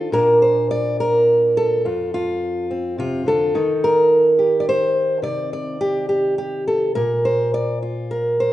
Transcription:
Already playing: D#3 F4 A4
0.12 A#2 A#3 D4 F4 A#4
0.42 C5
0.71 D5
1.00 A#4
1.57 A4
1.85 F2 F4
2.14 F4
2.71 C4
2.98 C3 F4
3.26 D3 A4
3.55 D#3 D#4
3.84 A#4
4.39 G4
4.60 D5
4.69 C5
5.22 C3 D5
5.53 D5
5.81 G4
6.09 G4
6.38 G4
6.68 A4
6.95 A#2 A#4
7.25 C5
7.54 D5
7.82 F4
8.11 A#4
8.40 C5

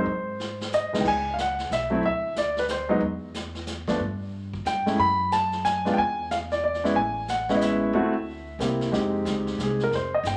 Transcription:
Already playing: C5
0.06 G#2, brush sweep
0.40 snare
0.61 snare
0.72 D#5, snare, hi-hat pedal
0.92 C#2 E3 G#3 B3 D#4, muted upright bass stroke, snare
1.01 G5
1.05 C#2 G#5, brush sweep, kick, crash
1.34 F5
1.38 F#5, snare, hi-hat pedal
1.59 snare
1.70 B1 E5, snare, hi-hat pedal
1.90 F#3 A3 C4 E4
2.03 D2 E5, brush sweep
2.36 D5, snare, hi-hat pedal
2.57 B4, snare
2.68 C5, snare, hi-hat pedal
2.89 F#3 G#3 B3 D#4
3.01 E2, brush sweep
3.34 snare, hi-hat pedal
3.55 snare
3.67 snare, hi-hat pedal
3.88 F3 A3 B3 D4, kick, snare
3.99 G2, brush sweep
4.53 kick
4.65 G2 G5, snare, hi-hat pedal
4.86 G#3 A3 C#4 E4, snare
4.98 F#2 B5, brush sweep
5.32 A5, snare, hi-hat pedal
5.52 snare
5.65 G#5, snare, hi-hat pedal
5.85 G#3 B3 D4 F4, snare
5.94 E2 G5
5.98 G#5, brush sweep
6.31 F5, snare, hi-hat pedal
6.51 D5, snare
6.64 D5
6.74 snare
6.84 G#3 B3 C#4 E4, snare
6.95 A1 G#5, brush sweep
7.28 F#5, snare, hi-hat pedal
7.49 G#3 B3 C#4 E4, snare
7.56 D#5
7.61 E5, snare, hi-hat pedal
7.93 D2 A3 C4 E4 F#4, brush sweep
8.59 C2 A#3 C4 E4 G4, snare, hi-hat pedal
8.81 snare
8.92 F2 G#3 C4 D#4 G4, brush sweep, snare
9.25 C#2, snare, hi-hat pedal
9.47 snare
9.58 C2, snare, hi-hat pedal
9.63 G#4
9.80 A#4, snare
9.91 F1, brush sweep, snare
9.95 C5
10.14 D#5
10.23 G1 G5, snare, hi-hat pedal

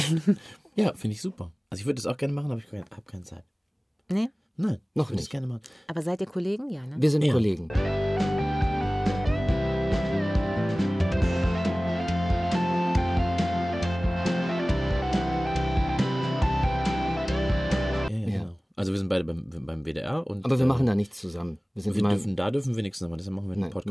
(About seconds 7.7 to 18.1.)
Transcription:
7.75 G1 G2 D3 G3 B3 D4 G4 B4 D5, kick, closed hi-hat
7.85 E5
8.17 G2 D3 G3 B3 D4 G4 F#5, snare, closed hi-hat
8.39 D2 G2 D3 G3 B3 D4 G4 G5
8.51 G3 B3 D4 G4
8.62 G5, kick, closed hi-hat
8.73 G3 B3 D4 G4
8.82 G1 G3 B3 D4 F#5
8.86 G4
9.05 G2 D3 G3 B3 D4 G4, snare, closed hi-hat
9.26 G1 G3 B3 D4 G4 E5, kick
9.37 G3 B3 D4 G4
9.48 C2 C3 E3 G3 C4 E4 G4 C5, kick, closed hi-hat
9.91 C3 E3 G3 E4 G4, kick, snare, closed hi-hat
10.04 snare
10.13 G2 C3 E3 G3 E4 G4
10.24 G3 E4 G4 D5
10.35 kick, closed hi-hat
10.44 G3 E4 G4
10.56 A2 E3 G3 E4 G4
10.69 snare
10.78 G2 C3 E3 G3 E4 G4, snare
10.99 F#2 E3 G3 E4 G4 D5, mid tom
11.11 G3 E4 G4 C5, floor tom
11.21 F2 C3 F3 A3 C4 F4 A4 C5, kick, crash
11.43 F3 A3 C4 F4, kick, snare
11.55 E5
11.64 F2 C3 F3 A3 C4 F4, snare, ride bell
11.86 F3 A3 C4 F4
11.97 F3 A3 C4 F4 F5
12.07 F2 F3 A3 C4 F4, ride bell
12.29 F3 A3 C4 F4, kick
12.43 F5
12.51 F2 C3 F3 A3 C4 F4 A5, snare, ride bell
12.74 F3 A3 C4 F4
12.84 F3 A3 C4 F4
12.95 F2 C3 F3 A3 C4 F4 G5, kick, ride bell
13.16 F3 A3 C4 F4 F5, kick
13.38 F2 C3 F3 A3 C4 F4, snare, ride bell
13.59 F3 A3 C4 F4
13.70 F3 A3 C4 F4 D5
13.80 F2 F3 A3 C4 F4, ride bell
13.85 C5
14.02 F3 A3 C4 F4, kick
14.24 F2 C3 F3 A3 C4 F4, snare, ride bell
14.46 F3 A3 C4 F4 E5
14.57 F3 A3 C4 F4 D5
14.67 C2 C3 E3 G3 C4 D4 E4 G4 C5, kick, ride bell
14.89 E3 G3 C4 D4 E4, kick
15.02 F#5
15.11 C3 E3 G3 C4 D4 E4, snare, ride bell
15.32 E3 G3 D4 E4
15.44 G3 D4 E4 G5
15.54 C2 E3 G3 D4 E4, ride bell
15.75 E3 G3 C4 D4 E4, kick
15.80 E4
15.89 G5
15.98 C3 E3 G3 C4 D4 E4 B5, snare, ride bell
16.19 E3 G3 C4 E4, snare
16.23 D4 E4
16.31 G3 D4 E4
16.42 C2 C3 E3 G3 C4 D4 E4 A5, kick, ride bell
16.62 E3 G3 C4 D4 E4 G5, kick
16.67 E4
16.85 C3 E3 G3 C4 D4 E4, snare, ride bell
17.06 E3 G3 D4 E4
17.16 G3 D4 E4 E5
17.28 C2 E3 G3 D4 E4 D5, ride bell
17.48 E3 G3 C4 D4 E4, kick
17.70 C2 C3 E3 G3 C4 D4 E4, snare, ride bell
17.91 E3 G3 C4 D4 E4 D5, snare
18.03 D4 E4 C5

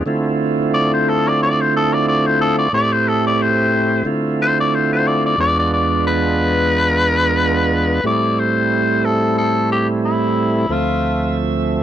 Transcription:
0.06 D3 A3 C4 E4 F4
0.74 D5
0.94 C5
1.09 A4
1.28 D5
1.43 D5
1.61 C5
1.76 A4
1.94 D5
2.08 D5
2.27 C5
2.41 A4
2.59 D5
2.72 A2 A3 C4 E4 G4 D5
2.93 C5
3.08 A4
3.27 D5
3.42 C5
4.05 D3 A3 C4 E4 F4
4.42 C5
4.60 D5
4.75 C5
4.93 C5
5.07 D5
5.26 D5
5.38 E2 G#3 B3 D4 F4 D5
5.59 D5
5.73 D5
6.07 B4
8.04 A2 G3 A3 C4 E4 D5
8.40 C5
9.05 A4
9.38 A4
9.72 G4
10.05 E4
10.69 D2 F3 A3 C4 F4 E5

